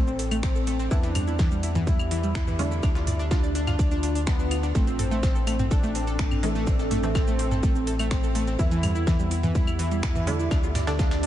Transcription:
Already playing: A1 C4 A4, downlifter
0.07 C4, shaker
0.19 A4, open hi-hat, ride, shaker
0.31 A3, open hi-hat, claves, shaker
0.43 C4, finger snap, kick, snare, ride, shaker
0.55 A4, shaker
0.67 A3, open hi-hat, ride, shaker
0.79 C4, snare, shaker
0.91 E2 E3 B3 D4 E4, kick, ride, shaker
1.03 E3, ride, shaker
1.15 G3, mid tom, open hi-hat, ride, claves, shaker
1.27 E4, shaker
1.33 G4
1.39 E3, kick, snare, ride, shaker
1.51 G3, shaker
1.63 E4, open hi-hat, ride, shaker
1.75 E3, mid tom, ride, shaker
1.87 G3 E4, kick, ride, shaker
1.99 E4, claves, shaker
2.11 E3, open hi-hat, ride, shaker
2.23 G3, ride, shaker
2.35 E4, finger snap, kick, snare, ride, shaker
2.47 E3, mid tom, shaker
2.59 D3 G3 A3 D4, open hi-hat, ride, shaker
2.71 E4, shaker
2.83 D2 D4, kick, ride, claves, shaker
2.95 F4, snare, shaker
3.07 D5, mid tom, open hi-hat, ride, shaker
3.19 D4, shaker
3.31 D4 F4, kick, snare, ride, shaker
3.43 D5, shaker
3.53 D4 F4, open hi-hat, ride, shaker
3.67 F4, snare, mid tom, claves, shaker
3.79 D5, kick, ride, shaker
3.91 D4, shaker
4.03 D4, open hi-hat, ride, shaker
4.15 D4, open hi-hat, shaker
4.27 B3 D4, finger snap, kick, snare, ride, shaker
4.39 D4, shaker
4.51 F4, open hi-hat, ride, claves, shaker
4.63 D4, snare, shaker
4.75 A1 A3 C4, kick, ride, shaker
4.87 C4, ride, shaker
4.99 A4, mid tom, open hi-hat, ride, shaker
5.11 A3, shaker
5.23 C4, kick, snare, ride, shaker
5.35 A4, shaker
5.47 A3 A4, open hi-hat, ride, claves, shaker
5.59 C4, mid tom, ride, shaker
5.71 D4 A4, kick, ride, shaker
5.83 A3, shaker
5.95 C4, open hi-hat, ride, shaker
6.07 A4, ride, shaker
6.19 A3, finger snap, kick, snare, ride, shaker
6.31 C4, mid tom, claves, shaker
6.43 A2 E3 A3 A4, open hi-hat, ride, shaker
6.55 A3, shaker
6.67 C4, kick, ride, shaker
6.79 A4, snare, shaker
6.91 A3, mid tom, open hi-hat, ride, shaker
7.03 A2 E3 A3 C4, shaker
7.15 C4 A4, kick, snare, ride, claves, shaker
7.27 A3, shaker
7.39 C4, open hi-hat, ride, shaker
7.51 A4, snare, mid tom, shaker
7.63 A3, kick, ride, shaker
7.75 C4, shaker
7.87 A4, open hi-hat, ride, shaker
7.99 A3, open hi-hat, claves, shaker
8.11 C4, finger snap, kick, snare, ride, shaker
8.23 A4, shaker
8.35 A3, open hi-hat, ride, shaker
8.47 C4, snare, shaker
8.59 E2 E3 B3 E4, kick, ride, shaker
8.71 E3, ride, shaker
8.83 G3, mid tom, open hi-hat, ride, claves, shaker
8.95 E4, shaker
9.07 E3 G4, kick, snare, ride, shaker
9.19 G3, shaker
9.31 E4, open hi-hat, ride, shaker
9.43 E3, mid tom, ride, shaker
9.55 G3 E4, kick, ride, shaker
9.67 E4, claves, shaker
9.79 E3, open hi-hat, ride, shaker
9.91 G3, ride, shaker
10.03 E4, finger snap, kick, snare, ride, shaker
10.15 E3, mid tom, shaker
10.27 D3 G3 A3 D4, open hi-hat, ride, shaker
10.39 E4, shaker
10.51 D2 D4, kick, snare, ride, claves, shaker
10.63 F4, shaker
10.75 D5, snare, mid tom, open hi-hat, ride, shaker
10.87 D3 A3 D4, snare, ride, shaker
10.99 D4 F4, kick, snare, ride, shaker
11.11 D5, snare, ride, shaker

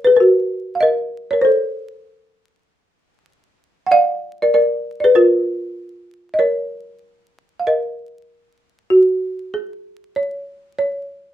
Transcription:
0.04 G#4 B4
0.16 F#4 A#4
0.75 F5
0.80 A#4 D#5
1.31 A#4 C#5
1.42 A4 C5
3.86 F#5
3.91 D5 F5
4.42 A#4 D5
4.54 A#4 D5
5.00 B4 D5
5.04 G#4
5.15 F4 A#4
6.34 D#5
6.39 A#4 C#5
7.60 F5
7.67 A#4 D#5
8.90 F#4
9.54 G#4
10.16 C#5
10.79 C#5

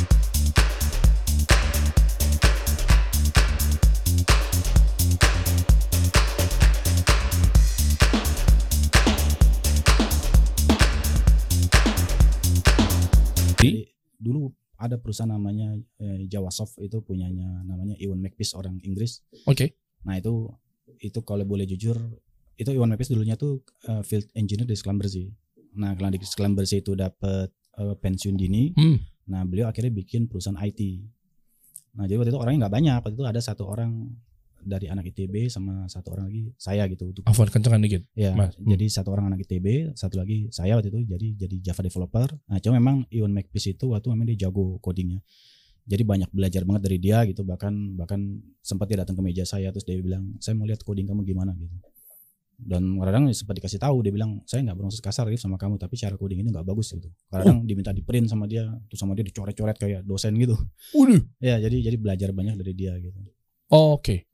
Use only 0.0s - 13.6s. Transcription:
0.11 kick, closed hi-hat, shaker
0.23 closed hi-hat, shaker
0.34 D2, closed hi-hat, open hi-hat, shaker
0.46 closed hi-hat, shaker
0.57 kick, snare, clap, closed hi-hat, shaker
0.70 snare, shaker
0.81 D2, closed hi-hat, open hi-hat, shaker
0.92 D1, snare, closed hi-hat, shaker
1.04 kick, closed hi-hat, shaker
1.16 closed hi-hat
1.27 D2, closed hi-hat, open hi-hat, shaker
1.39 closed hi-hat, shaker
1.50 kick, snare, clap, closed hi-hat, shaker
1.62 D2, snare, closed hi-hat
1.74 D2, snare, closed hi-hat, open hi-hat, shaker
1.86 closed hi-hat, shaker
1.97 kick, closed hi-hat, shaker
2.09 closed hi-hat, shaker
2.20 D2, snare, closed hi-hat, open hi-hat, shaker
2.32 closed hi-hat, shaker
2.43 kick, snare, clap, closed hi-hat, shaker
2.55 snare, shaker
2.67 D2, closed hi-hat, open hi-hat, shaker
2.78 D1, snare, closed hi-hat, shaker
2.90 kick, clap, closed hi-hat, shaker
3.13 D2, closed hi-hat, open hi-hat, shaker
3.24 closed hi-hat, shaker
3.36 kick, snare, clap, closed hi-hat, shaker
3.48 D2, closed hi-hat
3.59 D2, closed hi-hat, open hi-hat, shaker
3.72 closed hi-hat, shaker
3.83 kick, closed hi-hat, shaker
3.95 closed hi-hat, shaker
4.06 F2, closed hi-hat, open hi-hat, shaker
4.18 closed hi-hat, shaker
4.29 kick, snare, clap, closed hi-hat, shaker
4.41 snare, shaker
4.52 F2, closed hi-hat, open hi-hat, shaker
4.65 F1, snare, closed hi-hat, shaker
4.76 kick, closed hi-hat, shaker
4.87 closed hi-hat
4.99 F2, closed hi-hat, open hi-hat, shaker
5.11 closed hi-hat, shaker
5.22 kick, snare, clap, closed hi-hat, shaker
5.34 F2, snare, closed hi-hat
5.46 F2, snare, closed hi-hat, open hi-hat, shaker
5.58 closed hi-hat, shaker
5.69 kick, closed hi-hat, shaker
5.81 closed hi-hat, shaker
5.92 F2, snare, closed hi-hat, open hi-hat, shaker
6.04 closed hi-hat, shaker
6.15 kick, snare, clap, closed hi-hat, shaker
6.27 snare, closed hi-hat, shaker
6.38 F2, snare, closed hi-hat, open hi-hat, shaker
6.51 F1, snare, closed hi-hat, shaker
6.62 kick, clap, closed hi-hat, shaker
6.74 snare, closed hi-hat, shaker
6.85 F2, snare, open hi-hat, shaker
6.97 closed hi-hat, shaker
7.08 kick, snare, clap, closed hi-hat, shaker
7.20 C2, closed hi-hat
7.31 F2, closed hi-hat, open hi-hat, shaker
7.44 kick, closed hi-hat, shaker
7.55 kick, closed hi-hat, crash, shaker
7.67 closed hi-hat, shaker
7.78 D2, closed hi-hat, open hi-hat, shaker
7.90 closed hi-hat, shaker
8.02 kick, snare, clap, closed hi-hat, shaker
8.13 snare, closed hi-hat
8.25 D2, closed hi-hat, open hi-hat, shaker
8.37 D1, snare, closed hi-hat, shaker
8.48 kick, closed hi-hat, shaker
8.60 closed hi-hat
8.71 D2, closed hi-hat, open hi-hat, shaker
8.83 closed hi-hat, shaker
8.95 kick, snare, clap, closed hi-hat, shaker
9.07 D2, snare, closed hi-hat
9.18 D2, snare, closed hi-hat, open hi-hat, shaker
9.30 closed hi-hat, shaker
9.41 kick, closed hi-hat, shaker
9.53 shaker
9.64 D2, snare, closed hi-hat, open hi-hat, shaker
9.76 closed hi-hat, shaker
9.87 kick, snare, clap, closed hi-hat, shaker
9.99 snare, closed hi-hat
10.11 D2, closed hi-hat, open hi-hat, shaker
10.23 D1, snare, closed hi-hat, shaker
10.34 kick, closed hi-hat, shaker
10.46 closed hi-hat
10.58 D2, closed hi-hat, open hi-hat, shaker
10.70 snare, closed hi-hat, shaker
10.81 kick, snare, clap, closed hi-hat, shaker
10.93 D2, closed hi-hat
11.04 D2, closed hi-hat, open hi-hat, shaker
11.16 kick, closed hi-hat, shaker
11.27 kick, closed hi-hat, shaker
11.38 closed hi-hat, shaker
11.51 F2, closed hi-hat, open hi-hat, shaker
11.62 closed hi-hat, shaker
11.74 kick, snare, clap, closed hi-hat, shaker
11.86 snare, closed hi-hat
11.97 F2, closed hi-hat, open hi-hat, shaker
12.09 F1, snare, closed hi-hat, shaker
12.20 kick, closed hi-hat, shaker
12.32 closed hi-hat
12.44 F2, closed hi-hat, open hi-hat, shaker
12.55 closed hi-hat, shaker
12.66 kick, snare, clap, closed hi-hat, shaker
12.79 F2, snare, closed hi-hat
12.90 F2, snare, closed hi-hat, open hi-hat, shaker
13.02 closed hi-hat, shaker
13.13 kick, closed hi-hat, shaker
13.25 shaker
13.36 F2, snare, closed hi-hat, open hi-hat, shaker
13.48 closed hi-hat, shaker

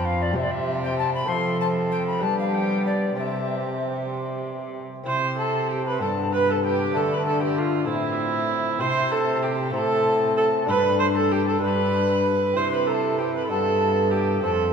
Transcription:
Already playing: F2 C4 F4 C5
0.05 F5
0.22 D5
0.31 C3 C4 G4 C5
0.36 G4 E5
0.43 D5
0.51 E5
0.83 G5
0.98 A5
1.14 B5
1.25 F3 A3 F4 C5 C6
1.29 C4 A4
1.60 A5
1.91 G5
2.07 B5
2.18 G3 B3 D4 G4 B4
2.22 A5
2.39 F5
2.54 G5
2.86 D5
3.15 C3 C4 G4 C5 E5
5.03 C3 C4 E4 C5 C6
5.37 A4 A5
5.69 G4 G5
5.86 B4 B5
5.98 G2 B3 D4 A4 A5
6.33 B4 B5
6.49 A4 A5
6.63 G4 G5
6.91 D3 A3 D4 A5
6.97 A4
7.10 B4 B5
7.25 A4 A5
7.40 G5
7.44 G4
7.57 F4 F5
7.84 A2 A3 C4 E4 E5
7.88 A2
8.79 C3 C4 E4 C5 C6
9.11 A4 A5
9.42 G4 G5
9.70 A2 A3 C4 E4 A4
9.74 A#5
9.78 A5
10.37 A4 A5
10.65 G2 D4 G4 B4 B5
10.99 C5 C6
11.15 A4 A5
11.30 G4 G5
11.46 A4 A5
11.58 G2 D4 G4 B4
11.63 B5
12.53 C3 C4 E4 C5 C6
12.73 B4 B5
12.87 A4 A#5
12.93 A5
13.18 G4 G5
13.34 B4 B5
13.47 G2 B3 D4 A4 A5
14.11 G4 G5
14.41 F2 A3 C4 F4 A4 A5

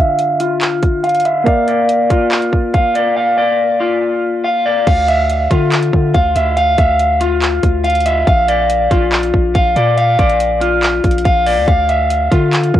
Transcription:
Already playing: D3 D4 F4 E5 F5
0.19 closed hi-hat
0.40 F4, closed hi-hat
0.61 clap, closed hi-hat
0.83 kick, closed hi-hat
1.04 F5, closed hi-hat
1.09 closed hi-hat
1.14 closed hi-hat
1.20 closed hi-hat
1.25 E5, closed hi-hat
1.44 A#3 A#4 D5 F5, kick, closed hi-hat
1.48 F5
1.68 D5, closed hi-hat
1.89 closed hi-hat
2.10 F4, kick, closed hi-hat
2.32 clap, closed hi-hat
2.42 closed hi-hat
2.53 kick
2.74 F5, kick, closed hi-hat
2.95 D5, closed hi-hat
3.17 F5
3.38 D5
3.80 F4
4.44 F5
4.65 D5
4.87 D2 F5, kick, closed hi-hat, crash
5.08 E5, closed hi-hat
5.29 closed hi-hat
5.51 D3 F4, kick, closed hi-hat
5.72 clap, closed hi-hat
5.83 closed hi-hat
5.93 D3, kick
6.14 D2 F5, kick, closed hi-hat
6.36 D2 E5, closed hi-hat
6.57 F5, closed hi-hat
6.78 D2 E5, kick, closed hi-hat
7.00 closed hi-hat
7.21 F4, closed hi-hat
7.42 clap, closed hi-hat
7.63 D2, kick, closed hi-hat
7.84 F5, closed hi-hat
7.90 closed hi-hat
7.95 closed hi-hat
8.01 closed hi-hat
8.06 E5, closed hi-hat
8.27 A#1 F5, kick, closed hi-hat
8.48 D5, closed hi-hat
8.70 closed hi-hat
8.91 A#1 F4, kick, closed hi-hat
9.12 clap, closed hi-hat
9.23 closed hi-hat
9.34 A#1, kick
9.55 A#1 F5, kick, closed hi-hat
9.76 A#2 D5, closed hi-hat
9.97 F5, closed hi-hat
10.19 A#1 D5, kick, closed hi-hat
10.29 closed hi-hat
10.40 closed hi-hat
10.61 F4, closed hi-hat
10.83 clap, closed hi-hat
11.04 A#1, kick, closed hi-hat
11.11 closed hi-hat
11.18 closed hi-hat
11.25 A#1 F5, kick, closed hi-hat
11.46 D5, open hi-hat
11.57 D2
11.68 D2 F5, kick, closed hi-hat
11.89 E5, closed hi-hat
12.10 closed hi-hat
12.31 D3 F4, kick, closed hi-hat
12.53 clap, closed hi-hat
12.63 closed hi-hat
12.74 D3, kick

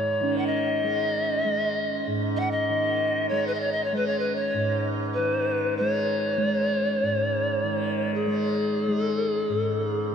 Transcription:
Already playing: G#2 D#3 G#3 C#5
0.20 D#3 C#4
0.38 F#5
0.46 D#5
0.83 G#3
1.44 G#3
2.07 G#2
2.37 D#5 F#5
2.51 D#5
2.69 D#3
3.29 G#3 C#5
3.47 B4
3.54 D#5
3.60 C#5
3.72 D#5
3.84 C#5
3.92 G#3
3.96 B4
4.07 C#5
4.19 B4
4.36 C#5
4.54 G#2
5.14 B4
5.18 D#3
5.77 G#3 C#5
6.38 G#3
7.03 G#2
7.64 D#3
8.14 G#4
8.27 G#3
8.87 G#3
9.06 A4
9.32 G#4
9.49 G#2
9.59 A4
9.84 G#4

